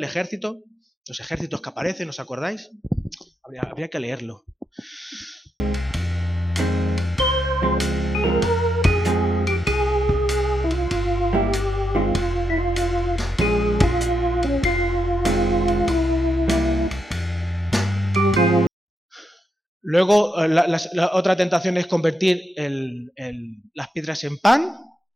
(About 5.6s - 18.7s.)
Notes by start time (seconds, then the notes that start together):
Already playing: C2 D#3 G#3 C4
5.74 ride
5.94 F2, kick, ride
6.56 D#3 G#3 C4, hi-hat pedal, ride
6.98 ride
7.18 C#2 C5, kick, ride
7.62 F3 G#3 C4
7.80 hi-hat pedal, ride
8.15 G#4
8.24 F3 G#3 C4 A#4
8.42 F2, kick, ride
8.84 G#4, kick, ride
9.04 F3 G#3 C4, hi-hat pedal
9.47 G4, ride
9.67 C2 G#4, kick, ride
10.09 kick
10.29 hi-hat pedal, ride
10.64 E4
10.71 F4, ride
10.91 G1, kick, ride
11.33 G3 A#3 E4 G4
11.53 hi-hat pedal, ride
11.95 D#3 G#3 C4 F4
12.15 F1, kick, ride
12.50 E4
12.57 F4
12.76 hi-hat pedal, ride
13.18 snare, ride
13.38 A#1 F3 G#3 C#4 G#4, kick, ride
13.80 F4, kick, ride
14.00 hi-hat pedal
14.43 C#4, ride
14.63 F1 F4, kick, ride
15.25 D#3 G#3 C4, hi-hat pedal, ride
15.68 ride
15.87 C2 E4, kick, ride
16.48 G3 A#3 E4, hi-hat pedal, ride
16.91 C2, ride
17.10 F2, kick, ride
17.72 G2, kick, snare, hi-hat pedal, ride
18.14 G3 G4, ride
18.33 G#2 F3 C4 F4 G#4, kick, ride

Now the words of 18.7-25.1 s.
Luego, eh, la, otra tentación es convertir las piedras en pan.